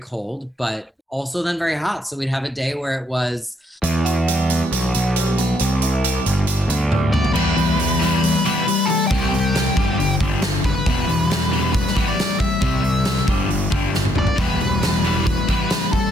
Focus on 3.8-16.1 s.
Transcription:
<<
  \new Staff \with { instrumentName = "Lead electric guitar" } { \time 4/4 \key e \minor \tempo 4 = 136 r1 | r2. r8 d''8 | b'2 b'4. a'8 | g'8 g'2 r4 b'8~ |
b'2 b'8. d''8. e''8~ | e''4. r2 d''8 | b'2 b'4. a'8 | }
  \new Staff \with { instrumentName = "Clean electric guitar" } { \clef bass \time 4/4 \key e \minor e8 fis'8 g8 b8 fis'8 b8 g8 b8 | c8 e'8 g8 g,8 d'8 b8 g8 b8 | <e g b>8 e8 <e g>8 <e g b>8 <e g>8 <e g b>8 <e g>8 <e g>8 | <c g c'>8 c8 <c g>8 <g, d g>8 <g, d>8 <g, d g>8 <g, d>8 <g, d>8 |
<e g b>8 <e g>8 <e g>8 <e g b>8 <e g>8 <e g b>8 <e g>8 <e g>8 | <c g c'>8 <c g>8 <c g>8 <g, d g>8 <g, d>8 <g, d g>8 <g, d>8 <g, d>8 | <e g b>8 <e g>8 <e g>8 <e g b>8 e8 <e g b>8 e8 <e g>8 | }
  \new Staff \with { instrumentName = "Distorted electric guitar" } { \clef bass \time 4/4 \key e \minor r1 | r1 | <e g b>8 <e g>8 <e g>8 <e g b>8 <e g>8 <e g b>8 <e g>8 <e g>8 | <c g c'>8 <c g>8 <c g>8 <g, d g>8 <g, d>8 <g, d g>8 <g, d>8 <g, d>8 |
<e g b>8 <e g>8 <e g>8 <e g b>8 <e g>8 <e g b>8 <e g>8 <e g>8 | <c g c'>8 <c g>8 <c g>8 <g, d g>8 <g, d>8 <g, d g>8 <g, d>8 <g, d>8 | <e g b>8 <e g>8 <e g>8 <e g b>8 <e g>8 <e g b>8 <e g>8 <e g>8 | }
  \new Staff \with { instrumentName = "Picked electric bass" } { \clef bass \time 4/4 \key e \minor e,2 b,,8 b,,4. | c,4. g,,4 d,4. | e,8 e,2 r4. | c,4. g,,4 g,,4 fis,,16 r16 |
e,,8 e,,2 r4. | c,4. g,,4 g,,4 g,,16 r16 | e,,8 e,,2 r4. | }
  \new DrumStaff \with { instrumentName = "Drums" } \drummode { \time 4/4 hh8 hh8 hh8 hh8 hh8 hh8 hh8 hh8 | hh8 hh8 hh8 hh8 hh8 hh8 tommh8 toml16 tomfh16 | cymc8 hho8 hho8 hho8 hho8 hho8 hho8 hho8 | <hho bd>8 hho8 <hho sn>8 bd8 hho8 <hho bd>8 <hho sn>8 <hho bd>8 |
<hho bd>8 hho8 <hho sn>8 hho8 <hho bd>16 sn16 <hho bd>8 <hho sn>8 <hho bd>8 | <hho bd>8 hho8 <hho sn>16 sn16 <hho bd>8 hho8 <hho bd>8 sn16 tommh16 toml16 tomfh16 | <hho bd>8 hho8 <hho sn>8 hho8 <hho bd>8 <hho bd>8 <hho sn>8 <hho bd>8 | }
>>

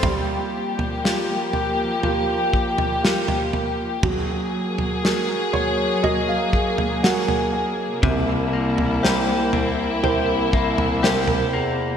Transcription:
<<
  \new Staff \with { instrumentName = "Upright piano" } { \time 4/4 \key g \minor \tempo 4 = 60 << { r1 | r4. des''8 ees''16 f''8. ges''16 aes''16 aes''8 | r1 | } \\ { g4 <f' g' bes'>4 <f' g' bes'>4 <f' g' bes'>4 | ges4 <ges' aes' bes'>4 <ges' aes' bes'>4 <ges' aes' bes'>4 | c4 <e' bes' c''>4 <e' bes' c''>4 <e' bes' c''>4 | } >> }
  \new Staff \with { instrumentName = "Clean electric guitar" } { \time 4/4 \key g \minor r1 | r1 | c8 bes8 g'8 c'8 g'8 bes8 g'8 bes8 | }
  \new Staff \with { instrumentName = "String section" } { \time 4/4 \key g \minor << { <f g'>1 | <ges aes'>1 | <c e'>1 | } \\ { bes1 | bes1~ | bes1 | } >> }
  \new Staff \with { instrumentName = "Bass clarinet" } { \clef bass \time 4/4 \key g \minor r1 | r1 | c,4. c,8 c,4. e,8 | }
  \new DrumStaff \with { instrumentName = "Drums" } \drummode { \time 4/4 <bd tomfh>8. tomfh16 sn8 tomfh8 tomfh8 bd16 tomfh16 sn16 tomfh16 tomfh8 | <bd tomfh>8. tomfh16 sn8 tomfh8 tomfh8 bd16 tomfh16 sn16 tomfh8. | <bd tomfh>8. tomfh16 sn8 tomfh8 tomfh8 bd16 tomfh16 sn16 tomfh8. | }
>>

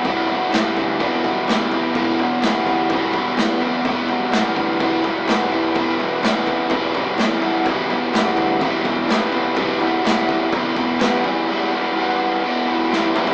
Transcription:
<<
  \new Staff \with { instrumentName = "Overdriven electric guitar" } { \clef bass \time 4/4 \key e \minor \tempo 4 = 126 <e, b, e g b e'>8 <e g b e'>8 <e g b e'>4 <e, b, e g b e'>8 <e g b e'>8 <e g b e'>8 <e g b e'>8 | <e, b, e g b e'>8 <e g b e'>8 <e g b e'>4 <e, b, e g b e'>8 <e g b e'>8 <e g b e'>8 <e g b e'>8 | <e, b, e g b e'>8 <e g b e'>8 <e g b e'>4 <e, b, e g b e'>8 <e g b e'>8 <e g b e'>8 <e g b e'>8 | <e, b, e g b e'>8 <e g b e'>8 <e g b e'>4 <e, b, e g b e'>8 <e g b e'>8 <e g b e'>8 <e g b e'>8 |
<e, b, e g b e'>8 <e g b e'>8 <e g b e'>4 <e, b, e g b e'>8 <e g b e'>8 <e g b e'>8 <e g b e'>8 | <e, b, e g b e'>8 <e g b e'>8 <e g b e'>4 <e, b, e g b e'>8 <e g b e'>8 <e g b e'>8 <e g b e'>8 | <e, b, e g b e'>8 <e g b e'>8 <e g b e'>4 <e, b, e g b e'>8 <e g b e'>8 <e g b e'>8 <e g b e'>8 | }
  \new Staff \with { instrumentName = "Picked electric bass" } { \clef bass \time 4/4 \key e \minor e,,4 e,,8 d,8 e,,8 e,,8 e,,8 e,,8 | e,,8 e,,8 e,,8 e,8 e,,8 e,,8 e,4 | e,,4 e,,8 d,8 e,,8 e,,8 e,,8 e,,8 | e,,8 e,,8 e,,8 e,8 e,,8 e,,8 e,4 |
e,,4 e,,8 d,8 e,,8 e,,8 e,,8 e,,8 | e,,8 e,,8 e,,8 e,8 e,,8 e,,8 e,4 | r1 | }
  \new DrumStaff \with { instrumentName = "Drums" } \drummode { \time 4/4 <bd tomfh>8 tomfh8 <sn tomfh>8 <bd tomfh>8 <bd tomfh>8 <bd tomfh>8 <sn tomfh>8 tomfh8 | <bd tomfh>8 tomfh8 <sn tomfh>8 <bd tomfh>8 <bd tomfh>8 <bd tomfh>8 <sn tomfh>8 tomfh8 | <bd tomfh>8 tomfh8 <sn tomfh>8 <bd tomfh>8 <bd tomfh>8 <bd tomfh>8 <sn tomfh>8 tomfh8 | <bd tomfh>8 tomfh8 <sn tomfh>8 <bd tomfh>8 <bd tomfh>8 <bd tomfh>8 <sn tomfh>8 tomfh8 |
<bd tomfh>8 tomfh8 <sn tomfh>8 <bd tomfh>8 <bd tomfh>8 <bd tomfh>8 <sn tomfh>8 tomfh8 | <bd tomfh>8 tomfh8 <sn tomfh>8 <bd tomfh>8 <bd tomfh>8 <bd tomfh>8 <sn tomfh>8 tomfh8 | r4 r4 r4 sn8 toml16 tomfh16 | }
>>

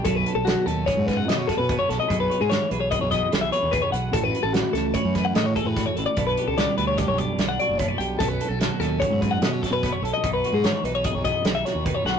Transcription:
<<
  \new Staff \with { instrumentName = "Clean electric guitar" } { \time 5/4 \key b \mixolydian \tempo 4 = 147 a'16 b'8 a'16 fis'8 a'8 cis''8 b'16 fis''16 dis''16 cis''16 a'16 b'8 cis''16 a'16 dis''16~ | dis''16 b'8 gis'16 cis''8 b'16 cis''16 dis''16 cis''16 dis''8 r16 e''16 cis''8 b'16 cis''16 fis''8 | a'16 b'8 a'16 fis'8 a'8 cis''8 b'16 fis''16 dis''16 cis''16 a'16 b'8 cis''16 a'16 d''16~ | d''16 b'8 a'16 d''8 b'16 cis''16 d''16 cis''16 d''8 r16 fis''16 d''8 cis''16 d''16 g''8 |
a'16 b'8 a'16 fis'8 a'8 cis''8 b'16 fis''16 dis''16 cis''16 a'16 b'8 cis''16 a'16 dis''16~ | dis''16 b'8 gis'16 cis''8 b'16 cis''16 dis''16 cis''16 dis''8 r16 e''16 cis''8 b'16 cis''16 fis''8 | }
  \new Staff \with { instrumentName = "Clean electric guitar" } { \time 5/4 \key b \mixolydian << { <fis cis' gis'>8 a'4 cis'8 gis'4 cis'8 gis'8 cis'8 fis'16 a'16 | gis'8 cis''4 gis'8 b'4 gis'8 b'8 gis'8 b'8 | fis'8 b'4 fis'8 b'4 fis'8 gis'8 fis'8 b'8 | d'8 g'4 d'8 g'4 d'8 fis'8 d'8 g'8 |
cis'8 a'4 cis'8 fis'16 gis'8. cis'8 fis'16 gis'16 cis'8 a'8 | dis'8 fis'4 dis'8 gis'4 dis'8 fis'8 dis'8 fis'8 | } \\ { b,4 fis4. fis,4. b,4 | b,4 e4. b,4. b,4 | a,4 e4. e4. a,4 | b,4 g4. b,4. b,4 |
b,4 fis4. fis,4. b,4 | b,4 e4. b,4. b,4 | } >> }
  \new Staff \with { instrumentName = "Fingered electric bass" } { \clef bass \time 5/4 \key b \mixolydian b,,8 r16 b,,8 r16 dis,8 r16 gis,8. b,8 r16 b,8 r16 b,,16 r16 | b,,8 r16 gis,8 r16 b,,8. b,,8 r16 b,,8 r16 dis,8 r16 b,,8 | a,,8 r16 a,,8 r16 cis,8 r16 fis,8. a,8 r16 a,8 r16 a,,16 r16 | b,,8 r16 cis,8 r16 d,8. b,,8 r16 b,,8 r16 fis,,8 r16 b,,8 |
b,,8 r16 b,,8 r16 dis,8 r16 gis,8. b,8 r16 b,8 r16 b,,16 r16 | b,,8 r16 gis,8 r16 b,,8. b,,8 r16 b,,8 r16 dis,8 r16 b,,8 | }
  \new DrumStaff \with { instrumentName = "Drums" } \drummode { \time 5/4 <hh bd>8 hh8 <hh sn>8 hh8 <hh bd sn>8 <hh bd sn>8 <hh sn>8 <hh bd sn>8 <hh bd>8 <hh sn>8 | <hh bd>8 hh8 <hh sn>8 hh8 <hh bd>8 <hh bd sn>8 <hh sn>8 hh8 <hh bd>8 hh8 | <hh bd>8 hh8 <hh sn>8 <hh sn>8 <hh bd>8 <hh bd sn>8 <hh sn>8 <hh bd>8 <hh bd sn>8 hh8 | <hh bd>8 hh8 <hh sn>8 hh8 <hh bd sn>8 <hh bd>8 <hh sn>8 hh8 <hh bd>8 hh8 |
<hh bd>8 hh8 <hh sn>8 <hh sn>8 <hh bd>8 <hh bd>8 <hh sn>8 <hh bd sn>8 <hh bd sn>8 hh8 | <hh bd>8 hh8 <hh sn>8 hh8 <hh bd>8 <hh bd>8 <hh sn>8 <hh sn>8 <hh bd>8 sn8 | }
>>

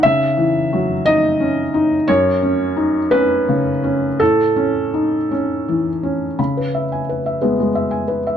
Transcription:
\new Staff \with { instrumentName = "Felt piano" } { \time 6/8 \key cis \minor \tempo 4. = 58 << { e''4. dis''4. | cis''4. b'4. | a'4. r4. | b''16 b'16 e''16 gis''16 b'16 e''16 b'16 gis16 e''16 gis''16 b'16 e''16 | } \\ { <cis dis'>8 e8 fis8 dis'8 cis'8 dis'8 | fis,8 cis'8 dis'8 cis'8 cis8 cis'8 | a,8 cis'8 dis'8 cis'8 e8 cis'8 | cis4. <gis b>4. | } >> }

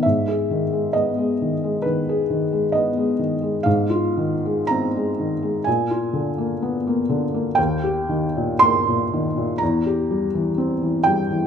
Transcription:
<<
  \new Staff \with { instrumentName = "Felt piano" } { \time 4/4 \key gis \minor \tempo 4 = 63 e''4 dis''4 b'4 dis''8 r8 | \key ees \major f''4 bes''4 aes''2 | g''4 c'''4 bes''4. g''8 | }
  \new Staff \with { instrumentName = "Felt piano" } { \clef bass \time 4/4 \key gis \minor gis,16 gis'16 dis16 gis16 b16 gis16 dis16 gis16 dis16 gis'16 dis16 gis16 b16 gis16 dis16 gis16 | \key ees \major aes,16 f'16 ees16 aes16 c'16 aes16 ees16 aes16 bes,16 f'16 d16 bes16 ces'16 bes16 d16 bes16 | ees,16 g'16 ees16 bes,16 bes16 bes,16 ees16 bes,16 e,16 g'16 g16 e16 c'16 e16 g16 e16 | }
>>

